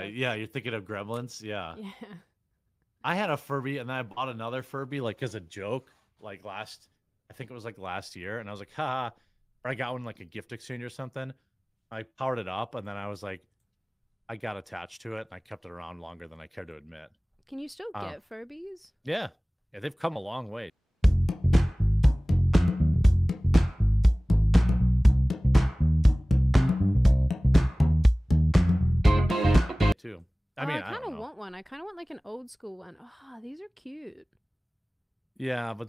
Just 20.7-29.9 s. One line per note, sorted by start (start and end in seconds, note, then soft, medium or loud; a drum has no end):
21.04 21.24 F1 medium
21.04 kick loud
21.04 closed hi-hat medium
21.04 muted conga soft
21.29 muted conga medium
21.44 21.63 F1 medium
21.53 kick medium
21.53 snare loud
21.53 clap medium
21.53 closed hi-hat medium
21.53 high conga medium
21.80 21.99 G#1 medium
22.03 kick loud
22.03 closed hi-hat medium
22.03 low conga medium
22.29 22.50 F1 medium
22.29 muted conga soft
22.54 22.66 F2 medium
22.54 kick medium
22.54 snare loud
22.54 clap medium
22.54 closed hi-hat medium
22.54 high conga medium
22.68 high conga medium
22.80 22.91 D#2 medium
22.94 23.03 E1 medium
23.04 23.25 F1 medium
23.04 kick loud
23.04 closed hi-hat medium
23.04 muted conga soft
23.29 muted conga medium
23.44 23.64 F1 medium
23.54 kick medium
23.54 snare loud
23.54 clap medium
23.54 closed hi-hat medium
23.54 high conga medium
23.80 24.00 G#1 medium
24.04 kick loud
24.04 closed hi-hat medium
24.04 muted conga soft
24.30 24.55 G#1 medium
24.30 muted conga medium
24.55 24.75 A#1 medium
24.55 kick loud
24.55 snare loud
24.55 clap medium
24.55 closed hi-hat medium
24.55 high conga medium
24.69 high conga medium
24.80 25.00 B1 medium
25.05 25.25 C2 medium
25.05 kick loud
25.05 closed hi-hat medium
25.05 muted conga medium
25.30 muted conga medium
25.45 25.64 C2 medium
25.55 kick loud
25.55 snare medium
25.55 clap medium
25.55 closed hi-hat medium
25.55 high conga medium
25.80 26.00 D#2 medium
26.04 kick loud
26.04 closed hi-hat medium
26.04 muted conga soft
26.04 low conga medium
26.31 26.50 C2 medium
26.31 muted conga soft
26.55 26.66 C3 medium
26.55 kick loud
26.55 snare loud
26.55 clap medium
26.55 closed hi-hat medium
26.55 high conga medium
26.69 high conga medium
26.80 26.91 G2 medium
26.95 27.06 B1 medium
27.05 27.25 C2 loud
27.05 kick loud
27.05 closed hi-hat medium
27.05 muted conga medium
27.31 muted conga medium
27.45 27.64 C2 medium
27.55 kick medium
27.55 snare loud
27.55 clap medium
27.55 closed hi-hat medium
27.55 high conga medium
27.80 28.00 D#2 medium
27.80 low conga medium
28.04 kick loud
28.04 closed hi-hat medium
28.31 28.50 D#2 medium
28.31 muted conga medium
28.55 28.75 F2 medium
28.55 kick loud
28.55 snare loud
28.55 clap medium
28.55 closed hi-hat medium
28.55 high conga medium
28.69 high conga medium
28.80 29.00 E1 medium
29.05 29.25 F1 medium
29.05 29.23 G#3 medium
29.05 29.19 D#4 medium
29.05 29.19 F4 medium
29.05 29.18 C5 medium
29.05 kick loud
29.05 closed hi-hat medium
29.05 muted conga medium
29.19 muted clean electric guitar stroke soft
29.30 29.44 G#3 medium
29.30 29.44 D#4 medium
29.30 29.43 F4 medium
29.30 29.43 C5 medium
29.30 open hi-hat medium
29.30 muted conga medium
29.44 29.53 F1 medium
29.44 29.54 G#3 soft
29.44 29.55 D#4 medium
29.44 29.55 F4 medium
29.44 29.55 C5 medium
29.54 muted clean electric guitar stroke soft
29.54 kick medium
29.54 snare loud
29.54 clap medium
29.54 closed hi-hat medium
29.54 high conga medium
29.69 muted clean electric guitar stroke soft
29.80 29.92 G#1 medium
29.80 29.92 G#3 medium
29.80 29.92 D#4 medium
29.80 29.92 F4 loud
29.80 29.92 C5 medium
29.80 open hi-hat medium